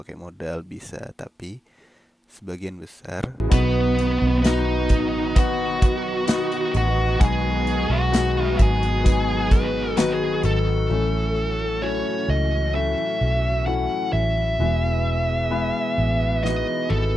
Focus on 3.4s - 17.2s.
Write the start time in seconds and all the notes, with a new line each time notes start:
Already playing: C#3 G#3 B3 C#4 E4 F#4 G#4 C#5
3.50 B1 B2 D#3 F#3 B3 D#4 F#4 B4, kick, closed hi-hat
3.54 B3
3.98 D#4, closed hi-hat
4.22 B1
4.43 B3 D#4 F#4 D#5, snare, closed hi-hat
4.47 D#4
4.89 A1 D#4, kick, closed hi-hat
5.36 F#3 B3 D#4 F#4 F#5, kick, closed hi-hat
5.82 B4, kick, closed hi-hat
6.28 B3 D#4 F#4, snare, closed hi-hat
6.52 closed hi-hat
6.74 A1 F#4 B4 F#5, closed hi-hat
7.19 B1 B2 F#3 G#3 B3 D#4 G#4, kick, closed hi-hat
7.24 G#4 G#5
7.67 F#4, closed hi-hat
7.90 B1 F#4 F#5
8.12 F#3 G#3 B3 D#4 F#4, snare, closed hi-hat
8.44 E5
8.59 G#1 F#4 G#4 G#5, kick, closed hi-hat
8.83 closed hi-hat
9.04 F#3 G#3 B3 D#4 G#4, kick, closed hi-hat
9.51 G#4 B4, kick, closed hi-hat
9.97 D#3 F#3 B3 D#4 F#4 B4, snare, closed hi-hat
10.43 G#1 A4, closed hi-hat
10.89 A1 A2 E3 F#3 A3 C#4 E4 F#4 A4 C#5
11.13 E4
11.36 F#4
11.59 C#5
11.82 F#3 C#4 E4 A4 C#5
12.05 F#4
12.27 C#2 C#5 D#5
12.51 E4
12.73 F#3 A3 C#4 E4 A4 C#5 E5
12.97 E4
13.21 B1 F#4
13.44 C#5
13.66 F#3 C#4 E4 A4 F#5
13.90 F#4
14.13 A1 C#5 E5
14.37 E4
14.59 E1 B2 E3 G#3 B3 E4 G#4 B4
14.84 B3
15.29 G#4
15.51 G#3 B3 E4 B4
15.98 A1 G#4
16.20 B3
16.43 E3 B3 D#4 E4 F#4 G#4 D#5, snare
16.66 B3
16.90 G#1 D#4 A4, high tom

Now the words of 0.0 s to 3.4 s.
pakai modal bisa tapi sebagian besar